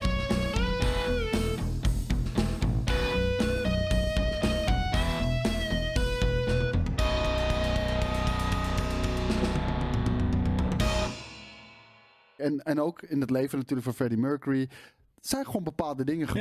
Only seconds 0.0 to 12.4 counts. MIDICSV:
0, 0, Header, 1, 5, 480
1, 0, Start_track
1, 0, Key_signature, 5, "major"
1, 0, Tempo, 514580
1, 769, Time_signature, 4, 2, 24, 8
1, 11555, End_track
2, 0, Start_track
2, 0, Title_t, "Lead electric guitar"
2, 0, Program_c, 0, 29
2, 19, Note_on_c, 0, 73, 83
2, 479, Note_off_c, 0, 73, 0
2, 500, Note_on_c, 0, 71, 80
2, 1153, Note_off_c, 0, 71, 0
2, 1153, Note_on_c, 0, 69, 80
2, 1436, Note_off_c, 0, 69, 0
2, 2707, Note_on_c, 0, 71, 78
2, 3378, Note_off_c, 0, 71, 0
2, 3406, Note_on_c, 0, 75, 88
2, 4112, Note_off_c, 0, 75, 0
2, 4124, Note_on_c, 0, 75, 84
2, 4361, Note_on_c, 0, 78, 98
2, 4370, Note_off_c, 0, 75, 0
2, 4603, Note_on_c, 0, 76, 90
2, 4609, Note_off_c, 0, 78, 0
2, 5265, Note_off_c, 0, 76, 0
2, 5265, Note_on_c, 0, 75, 90
2, 5565, Note_on_c, 0, 71, 62
2, 5591, Note_off_c, 0, 75, 0
2, 6245, Note_off_c, 0, 71, 0
2, 6516, Note_on_c, 0, 75, 79
2, 9979, Note_off_c, 0, 75, 0
2, 10080, Note_on_c, 0, 75, 81
2, 10280, Note_off_c, 0, 75, 0
2, 11555, End_track
3, 0, Start_track
3, 0, Title_t, "Overdriven electric guitar"
3, 0, Program_c, 1, 29
3, 47, Note_on_c, 1, 35, 71
3, 53, Note_on_c, 1, 42, 83
3, 264, Note_off_c, 1, 35, 0
3, 267, Note_off_c, 1, 42, 0
3, 292, Note_on_c, 1, 35, 75
3, 295, Note_on_c, 1, 42, 78
3, 507, Note_off_c, 1, 35, 0
3, 508, Note_off_c, 1, 42, 0
3, 526, Note_on_c, 1, 35, 60
3, 534, Note_on_c, 1, 42, 69
3, 743, Note_off_c, 1, 35, 0
3, 747, Note_off_c, 1, 42, 0
3, 762, Note_on_c, 1, 40, 87
3, 767, Note_on_c, 1, 47, 85
3, 774, Note_on_c, 1, 52, 90
3, 991, Note_off_c, 1, 40, 0
3, 993, Note_off_c, 1, 47, 0
3, 996, Note_off_c, 1, 52, 0
3, 1007, Note_on_c, 1, 40, 66
3, 1011, Note_on_c, 1, 47, 77
3, 1223, Note_off_c, 1, 40, 0
3, 1225, Note_off_c, 1, 47, 0
3, 1247, Note_on_c, 1, 40, 77
3, 1249, Note_on_c, 1, 47, 78
3, 1463, Note_off_c, 1, 40, 0
3, 1464, Note_off_c, 1, 47, 0
3, 1473, Note_on_c, 1, 40, 69
3, 1479, Note_on_c, 1, 47, 71
3, 1696, Note_off_c, 1, 40, 0
3, 1699, Note_off_c, 1, 47, 0
3, 1720, Note_on_c, 1, 40, 71
3, 1723, Note_on_c, 1, 47, 81
3, 1939, Note_off_c, 1, 40, 0
3, 1941, Note_off_c, 1, 47, 0
3, 1957, Note_on_c, 1, 40, 64
3, 1960, Note_on_c, 1, 47, 75
3, 2178, Note_off_c, 1, 40, 0
3, 2179, Note_off_c, 1, 47, 0
3, 2206, Note_on_c, 1, 47, 75
3, 2208, Note_on_c, 1, 40, 75
3, 2422, Note_off_c, 1, 47, 0
3, 2423, Note_off_c, 1, 40, 0
3, 2440, Note_on_c, 1, 40, 65
3, 2444, Note_on_c, 1, 47, 73
3, 2659, Note_off_c, 1, 40, 0
3, 2661, Note_off_c, 1, 47, 0
3, 2681, Note_on_c, 1, 35, 87
3, 2688, Note_on_c, 1, 42, 89
3, 2694, Note_on_c, 1, 47, 96
3, 2909, Note_off_c, 1, 35, 0
3, 2912, Note_off_c, 1, 42, 0
3, 2915, Note_off_c, 1, 47, 0
3, 2918, Note_on_c, 1, 35, 64
3, 2924, Note_on_c, 1, 42, 71
3, 3137, Note_off_c, 1, 35, 0
3, 3140, Note_off_c, 1, 42, 0
3, 3162, Note_on_c, 1, 35, 69
3, 3165, Note_on_c, 1, 42, 81
3, 3379, Note_off_c, 1, 35, 0
3, 3381, Note_off_c, 1, 42, 0
3, 3402, Note_on_c, 1, 35, 75
3, 3406, Note_on_c, 1, 42, 72
3, 3619, Note_off_c, 1, 35, 0
3, 3621, Note_off_c, 1, 42, 0
3, 3640, Note_on_c, 1, 35, 69
3, 3644, Note_on_c, 1, 42, 79
3, 3857, Note_off_c, 1, 35, 0
3, 3860, Note_off_c, 1, 42, 0
3, 3890, Note_on_c, 1, 35, 71
3, 3890, Note_on_c, 1, 42, 69
3, 4103, Note_off_c, 1, 35, 0
3, 4103, Note_off_c, 1, 42, 0
3, 4134, Note_on_c, 1, 35, 78
3, 4135, Note_on_c, 1, 42, 76
3, 4344, Note_off_c, 1, 35, 0
3, 4345, Note_off_c, 1, 42, 0
3, 4374, Note_on_c, 1, 35, 58
3, 4381, Note_on_c, 1, 42, 65
3, 4584, Note_off_c, 1, 35, 0
3, 4588, Note_off_c, 1, 42, 0
3, 4611, Note_on_c, 1, 40, 78
3, 4617, Note_on_c, 1, 47, 92
3, 4623, Note_on_c, 1, 52, 91
3, 4832, Note_off_c, 1, 40, 0
3, 4835, Note_off_c, 1, 47, 0
3, 4838, Note_off_c, 1, 52, 0
3, 4846, Note_on_c, 1, 40, 66
3, 4847, Note_on_c, 1, 47, 77
3, 5060, Note_off_c, 1, 40, 0
3, 5060, Note_off_c, 1, 47, 0
3, 5079, Note_on_c, 1, 40, 69
3, 5085, Note_on_c, 1, 47, 73
3, 5297, Note_off_c, 1, 40, 0
3, 5299, Note_off_c, 1, 47, 0
3, 5327, Note_on_c, 1, 40, 62
3, 5329, Note_on_c, 1, 47, 71
3, 5540, Note_off_c, 1, 40, 0
3, 5541, Note_off_c, 1, 47, 0
3, 5557, Note_on_c, 1, 40, 75
3, 5559, Note_on_c, 1, 47, 81
3, 5775, Note_off_c, 1, 40, 0
3, 5776, Note_off_c, 1, 47, 0
3, 5803, Note_on_c, 1, 40, 68
3, 5805, Note_on_c, 1, 47, 73
3, 6018, Note_off_c, 1, 40, 0
3, 6019, Note_off_c, 1, 47, 0
3, 6042, Note_on_c, 1, 40, 75
3, 6042, Note_on_c, 1, 47, 78
3, 6257, Note_off_c, 1, 40, 0
3, 6258, Note_off_c, 1, 47, 0
3, 6278, Note_on_c, 1, 40, 60
3, 6284, Note_on_c, 1, 47, 70
3, 6496, Note_off_c, 1, 40, 0
3, 6498, Note_off_c, 1, 47, 0
3, 6513, Note_on_c, 1, 35, 78
3, 6535, Note_on_c, 1, 42, 86
3, 6552, Note_on_c, 1, 47, 98
3, 10015, Note_off_c, 1, 35, 0
3, 10025, Note_off_c, 1, 42, 0
3, 10034, Note_off_c, 1, 47, 0
3, 10068, Note_on_c, 1, 35, 70
3, 10092, Note_on_c, 1, 42, 91
3, 10107, Note_on_c, 1, 47, 87
3, 10289, Note_off_c, 1, 35, 0
3, 10301, Note_off_c, 1, 42, 0
3, 10308, Note_off_c, 1, 47, 0
3, 11555, End_track
4, 0, Start_track
4, 0, Title_t, "Picked electric bass"
4, 0, Program_c, 2, 34
4, 41, Note_on_c, 2, 23, 89
4, 196, Note_off_c, 2, 23, 0
4, 284, Note_on_c, 2, 23, 82
4, 439, Note_off_c, 2, 23, 0
4, 521, Note_on_c, 2, 27, 78
4, 676, Note_off_c, 2, 27, 0
4, 764, Note_on_c, 2, 28, 84
4, 918, Note_off_c, 2, 28, 0
4, 1009, Note_on_c, 2, 28, 87
4, 1162, Note_off_c, 2, 28, 0
4, 1249, Note_on_c, 2, 28, 79
4, 1402, Note_off_c, 2, 28, 0
4, 1503, Note_on_c, 2, 28, 73
4, 1650, Note_off_c, 2, 28, 0
4, 1728, Note_on_c, 2, 28, 90
4, 1880, Note_off_c, 2, 28, 0
4, 1958, Note_on_c, 2, 28, 85
4, 2113, Note_off_c, 2, 28, 0
4, 2210, Note_on_c, 2, 28, 78
4, 2361, Note_off_c, 2, 28, 0
4, 2451, Note_on_c, 2, 33, 79
4, 2602, Note_off_c, 2, 33, 0
4, 2689, Note_on_c, 2, 23, 87
4, 2841, Note_off_c, 2, 23, 0
4, 2940, Note_on_c, 2, 23, 82
4, 3088, Note_off_c, 2, 23, 0
4, 3180, Note_on_c, 2, 23, 79
4, 3328, Note_off_c, 2, 23, 0
4, 3411, Note_on_c, 2, 23, 75
4, 3561, Note_off_c, 2, 23, 0
4, 3652, Note_on_c, 2, 23, 92
4, 3802, Note_off_c, 2, 23, 0
4, 3881, Note_on_c, 2, 23, 85
4, 4034, Note_off_c, 2, 23, 0
4, 4137, Note_on_c, 2, 23, 86
4, 4285, Note_off_c, 2, 23, 0
4, 4370, Note_on_c, 2, 27, 86
4, 4521, Note_off_c, 2, 27, 0
4, 4606, Note_on_c, 2, 28, 83
4, 4758, Note_off_c, 2, 28, 0
4, 4852, Note_on_c, 2, 28, 87
4, 5002, Note_off_c, 2, 28, 0
4, 5094, Note_on_c, 2, 28, 76
4, 5243, Note_off_c, 2, 28, 0
4, 5324, Note_on_c, 2, 28, 82
4, 5476, Note_off_c, 2, 28, 0
4, 5556, Note_on_c, 2, 28, 90
4, 5711, Note_off_c, 2, 28, 0
4, 5803, Note_on_c, 2, 28, 85
4, 5955, Note_off_c, 2, 28, 0
4, 6035, Note_on_c, 2, 28, 82
4, 6190, Note_off_c, 2, 28, 0
4, 6285, Note_on_c, 2, 28, 79
4, 6437, Note_off_c, 2, 28, 0
4, 6521, Note_on_c, 2, 23, 83
4, 9981, Note_off_c, 2, 23, 0
4, 10076, Note_on_c, 2, 23, 83
4, 10278, Note_off_c, 2, 23, 0
4, 11555, End_track
5, 0, Start_track
5, 0, Title_t, "Drums"
5, 46, Note_on_c, 9, 36, 83
5, 140, Note_off_c, 9, 36, 0
5, 174, Note_on_c, 9, 38, 29
5, 267, Note_off_c, 9, 38, 0
5, 284, Note_on_c, 9, 46, 56
5, 287, Note_on_c, 9, 38, 104
5, 377, Note_off_c, 9, 46, 0
5, 380, Note_off_c, 9, 38, 0
5, 525, Note_on_c, 9, 36, 88
5, 618, Note_off_c, 9, 36, 0
5, 767, Note_on_c, 9, 36, 106
5, 775, Note_on_c, 9, 46, 54
5, 860, Note_off_c, 9, 36, 0
5, 869, Note_off_c, 9, 46, 0
5, 1243, Note_on_c, 9, 46, 63
5, 1246, Note_on_c, 9, 38, 116
5, 1337, Note_off_c, 9, 46, 0
5, 1339, Note_off_c, 9, 38, 0
5, 1725, Note_on_c, 9, 36, 106
5, 1727, Note_on_c, 9, 46, 57
5, 1818, Note_off_c, 9, 36, 0
5, 1820, Note_off_c, 9, 46, 0
5, 1964, Note_on_c, 9, 36, 77
5, 2057, Note_off_c, 9, 36, 0
5, 2098, Note_on_c, 9, 38, 32
5, 2191, Note_off_c, 9, 38, 0
5, 2215, Note_on_c, 9, 46, 52
5, 2218, Note_on_c, 9, 38, 107
5, 2308, Note_off_c, 9, 46, 0
5, 2311, Note_off_c, 9, 38, 0
5, 2448, Note_on_c, 9, 36, 85
5, 2541, Note_off_c, 9, 36, 0
5, 2687, Note_on_c, 9, 36, 114
5, 2693, Note_on_c, 9, 46, 49
5, 2780, Note_off_c, 9, 36, 0
5, 2786, Note_off_c, 9, 46, 0
5, 3171, Note_on_c, 9, 46, 54
5, 3174, Note_on_c, 9, 38, 118
5, 3264, Note_off_c, 9, 46, 0
5, 3267, Note_off_c, 9, 38, 0
5, 3648, Note_on_c, 9, 36, 109
5, 3650, Note_on_c, 9, 46, 53
5, 3741, Note_off_c, 9, 36, 0
5, 3743, Note_off_c, 9, 46, 0
5, 3886, Note_on_c, 9, 36, 80
5, 3980, Note_off_c, 9, 36, 0
5, 4021, Note_on_c, 9, 38, 30
5, 4115, Note_off_c, 9, 38, 0
5, 4134, Note_on_c, 9, 46, 53
5, 4136, Note_on_c, 9, 38, 111
5, 4227, Note_off_c, 9, 46, 0
5, 4230, Note_off_c, 9, 38, 0
5, 4367, Note_on_c, 9, 36, 89
5, 4461, Note_off_c, 9, 36, 0
5, 4608, Note_on_c, 9, 36, 104
5, 4618, Note_on_c, 9, 46, 59
5, 4701, Note_off_c, 9, 36, 0
5, 4711, Note_off_c, 9, 46, 0
5, 5080, Note_on_c, 9, 46, 59
5, 5083, Note_on_c, 9, 38, 113
5, 5174, Note_off_c, 9, 46, 0
5, 5177, Note_off_c, 9, 38, 0
5, 5561, Note_on_c, 9, 36, 105
5, 5562, Note_on_c, 9, 46, 55
5, 5654, Note_off_c, 9, 36, 0
5, 5655, Note_off_c, 9, 46, 0
5, 5799, Note_on_c, 9, 36, 81
5, 5892, Note_off_c, 9, 36, 0
5, 6042, Note_on_c, 9, 38, 53
5, 6136, Note_off_c, 9, 38, 0
5, 6162, Note_on_c, 9, 48, 60
5, 6255, Note_off_c, 9, 48, 0
5, 6282, Note_on_c, 9, 45, 83
5, 6375, Note_off_c, 9, 45, 0
5, 6403, Note_on_c, 9, 43, 79
5, 6496, Note_off_c, 9, 43, 0
5, 6516, Note_on_c, 9, 49, 81
5, 6520, Note_on_c, 9, 36, 100
5, 6610, Note_off_c, 9, 49, 0
5, 6613, Note_off_c, 9, 36, 0
5, 6759, Note_on_c, 9, 36, 58
5, 6765, Note_on_c, 9, 49, 39
5, 6853, Note_off_c, 9, 36, 0
5, 6858, Note_off_c, 9, 49, 0
5, 6881, Note_on_c, 9, 57, 41
5, 6974, Note_off_c, 9, 57, 0
5, 6997, Note_on_c, 9, 36, 66
5, 6997, Note_on_c, 9, 49, 45
5, 7090, Note_off_c, 9, 49, 0
5, 7091, Note_off_c, 9, 36, 0
5, 7125, Note_on_c, 9, 57, 40
5, 7218, Note_off_c, 9, 57, 0
5, 7237, Note_on_c, 9, 36, 56
5, 7239, Note_on_c, 9, 49, 42
5, 7331, Note_off_c, 9, 36, 0
5, 7332, Note_off_c, 9, 49, 0
5, 7351, Note_on_c, 9, 57, 46
5, 7444, Note_off_c, 9, 57, 0
5, 7477, Note_on_c, 9, 49, 49
5, 7478, Note_on_c, 9, 36, 65
5, 7571, Note_off_c, 9, 36, 0
5, 7571, Note_off_c, 9, 49, 0
5, 7595, Note_on_c, 9, 57, 47
5, 7688, Note_off_c, 9, 57, 0
5, 7714, Note_on_c, 9, 36, 65
5, 7714, Note_on_c, 9, 49, 49
5, 7807, Note_off_c, 9, 49, 0
5, 7808, Note_off_c, 9, 36, 0
5, 7829, Note_on_c, 9, 57, 47
5, 7922, Note_off_c, 9, 57, 0
5, 7944, Note_on_c, 9, 49, 51
5, 7952, Note_on_c, 9, 36, 65
5, 8037, Note_off_c, 9, 49, 0
5, 8045, Note_off_c, 9, 36, 0
5, 8060, Note_on_c, 9, 57, 47
5, 8154, Note_off_c, 9, 57, 0
5, 8184, Note_on_c, 9, 49, 55
5, 8193, Note_on_c, 9, 36, 70
5, 8277, Note_off_c, 9, 49, 0
5, 8287, Note_off_c, 9, 36, 0
5, 8305, Note_on_c, 9, 57, 52
5, 8399, Note_off_c, 9, 57, 0
5, 8427, Note_on_c, 9, 49, 50
5, 8435, Note_on_c, 9, 36, 63
5, 8520, Note_off_c, 9, 49, 0
5, 8528, Note_off_c, 9, 36, 0
5, 8552, Note_on_c, 9, 57, 53
5, 8645, Note_off_c, 9, 57, 0
5, 8673, Note_on_c, 9, 38, 91
5, 8767, Note_off_c, 9, 38, 0
5, 8797, Note_on_c, 9, 38, 86
5, 8890, Note_off_c, 9, 38, 0
5, 8913, Note_on_c, 9, 48, 102
5, 9007, Note_off_c, 9, 48, 0
5, 9033, Note_on_c, 9, 48, 84
5, 9126, Note_off_c, 9, 48, 0
5, 9153, Note_on_c, 9, 48, 87
5, 9246, Note_off_c, 9, 48, 0
5, 9269, Note_on_c, 9, 47, 82
5, 9362, Note_off_c, 9, 47, 0
5, 9387, Note_on_c, 9, 47, 96
5, 9480, Note_off_c, 9, 47, 0
5, 9512, Note_on_c, 9, 45, 93
5, 9605, Note_off_c, 9, 45, 0
5, 9633, Note_on_c, 9, 45, 99
5, 9726, Note_off_c, 9, 45, 0
5, 9753, Note_on_c, 9, 45, 94
5, 9846, Note_off_c, 9, 45, 0
5, 9876, Note_on_c, 9, 43, 104
5, 9969, Note_off_c, 9, 43, 0
5, 9998, Note_on_c, 9, 43, 98
5, 10073, Note_on_c, 9, 36, 106
5, 10073, Note_on_c, 9, 49, 99
5, 10076, Note_on_c, 9, 38, 96
5, 10091, Note_off_c, 9, 43, 0
5, 10166, Note_off_c, 9, 36, 0
5, 10166, Note_off_c, 9, 49, 0
5, 10169, Note_off_c, 9, 38, 0
5, 11555, End_track
0, 0, End_of_file